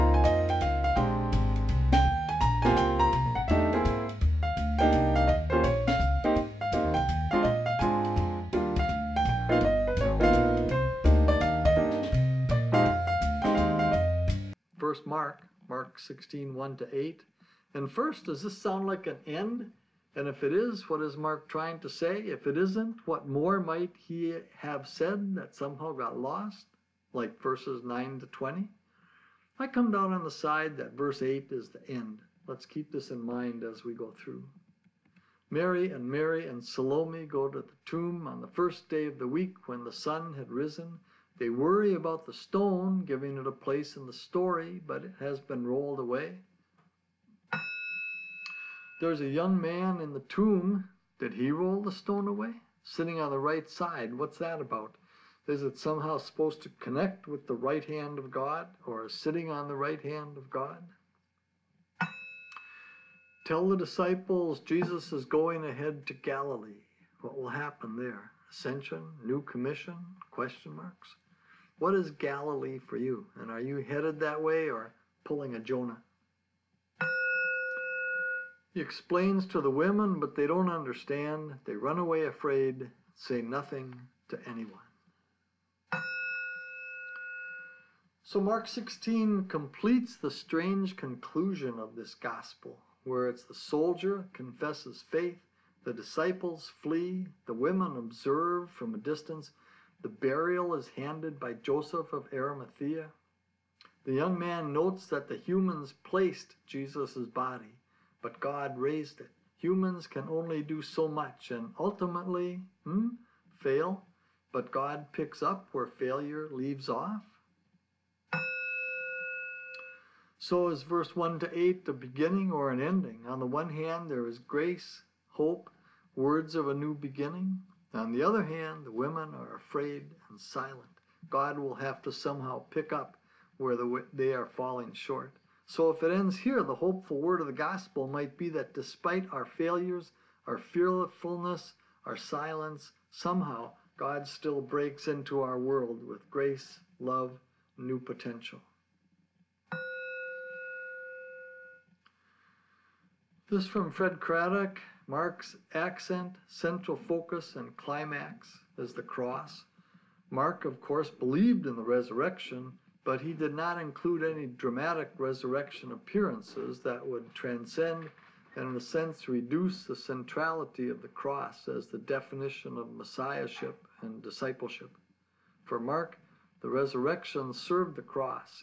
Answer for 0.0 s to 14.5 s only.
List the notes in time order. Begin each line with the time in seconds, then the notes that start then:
Already playing: C#2 A#3 C4 D#4 F4 A#5
0.14 G#5
0.24 F2 D#5, hi-hat pedal, ride
0.49 G5, ride
0.61 C#2 F5, hi-hat pedal, ride
0.84 F5, ride
0.96 A#1 G#3 C4 D4 G4 G5, ride
1.32 G#1, hi-hat pedal, ride
1.56 ride
1.69 C2, ride
1.92 G5, snare, ride
2.05 D#2
2.29 G#5, ride
2.41 A#1 A#5, hi-hat pedal, ride
2.62 A#3 C4 F4 G4 G#5, snare, ride
2.76 C#2 G5, hi-hat pedal, ride
2.99 A#5, ride
3.13 C2, ride
3.25 A#1
3.35 G#1 F#5
3.48 E2 A3 D4 D#4 G4 E5, ride
3.73 A#3 C4 E4 G#4, ride
3.85 G#2, hi-hat pedal, ride
4.09 ride
4.21 D#2, ride
4.43 F5
4.57 D2, hi-hat pedal, ride
4.79 A#3 D4 D#4 G4 G5, ride
4.93 C2, hi-hat pedal, ride
5.16 F5, ride
5.27 D#2 D#5, ride
5.50 A#3 C#4 F4 G4 C5
5.63 A#1 C#5, hi-hat pedal, ride
5.87 F5, snare, ride
6.00 C#2, hi-hat pedal
6.23 A#3 C4 D#4 G4, muted upright bass stroke, ride
6.36 G#2, ride
6.61 F5
6.72 F2 A#3 C4 D#4 G4, hi-hat pedal, ride
6.84 D#2
6.94 C2 G5, ride
7.08 D#2, hi-hat pedal, ride
7.31 G#3 C4 D4 F4 F5, muted upright bass stroke
7.43 A#2 D#5, ride
7.66 F5
7.79 G#2 G#3 C4 D4 F4 G#5, hi-hat pedal, ride
8.05 ride
8.16 F2, ride
8.53 D#2 G3 A#3 D4 F4, ride
8.76 F5, kick, ride
8.89 D2, hi-hat pedal
9.16 G5
9.25 A#1 G5, hi-hat pedal, ride
9.49 A#3 B3 D#4 F4 F5
9.61 G1 D#5, ride
9.87 B4
9.97 G#1 C#5, hi-hat pedal, ride
10.20 A#3 B3 D#4 F4 F5, ride
10.33 A#1, hi-hat pedal, ride
10.57 ride
10.69 C2 C5, ride
10.92 muted upright bass stroke
11.04 D2 A#3 D4 D#4 G4, hi-hat pedal, ride
11.28 D5, ride
11.41 D#2 F5, hi-hat pedal, ride
11.65 D#5, kick, ride
11.76 G2 A#3 D4 D#4 G4
11.90 snare
12.02 snare
12.12 C3, ride
12.49 A#2 D5, hi-hat pedal, ride
12.72 F2 G#3 C4 D#4 G4 F5, ride
12.85 F2, ride
13.07 F5
13.21 D2, hi-hat pedal, ride
13.42 G#3 C4 D#4 G4 G5, muted upright bass stroke, snare, ride
13.55 D#2 F5, hi-hat pedal, ride
13.79 F5
13.92 F2 D#5, ride
14.28 G2, hi-hat pedal, ride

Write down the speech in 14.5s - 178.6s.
First Mark, Mark 16, 1 to 8. And first, does this sound like an end? And if it is, what is Mark trying to say? If it isn't, what more might he have said that somehow got lost? Like verses 9 to 20? I come down on the side that verse 8 is the end. Let's keep this in mind as we go through. Mary and Mary and Salome go to the tomb on the first day of the week when the sun had risen they worry about the stone, giving it a place in the story, but it has been rolled away. There's a young man in the tomb. Did he roll the stone away? Sitting on the right side. What's that about? Is it somehow supposed to connect with the right hand of God or sitting on the right hand of God? Tell the disciples Jesus is going ahead to Galilee. What will happen there? Ascension? New commission? Question marks? What is Galilee for you? And are you headed that way or pulling a Jonah? He explains to the women, but they don't understand. They run away afraid, say nothing to anyone. So Mark 16 completes the strange conclusion of this gospel, where it's the soldier confesses faith, the disciples flee, the women observe from a distance, the burial is handed by Joseph of Arimathea. The young man notes that the humans placed Jesus' body, but God raised it. Humans can only do so much and ultimately hmm, fail, but God picks up where failure leaves off. So is verse 1 to 8 a beginning or an ending? On the one hand, there is grace, hope, words of a new beginning. On the other hand, the women are afraid and silent. God will have to somehow pick up where the, they are falling short. So if it ends here, the hopeful word of the gospel might be that despite our failures, our fearfulness, our silence, somehow God still breaks into our world with grace, love, new potential. This from Fred Craddock. Mark's accent, central focus, and climax is the cross. Mark, of course, believed in the resurrection, but he did not include any dramatic resurrection appearances that would transcend and, in a sense, reduce the centrality of the cross as the definition of messiahship and discipleship. For Mark, the resurrection served the cross.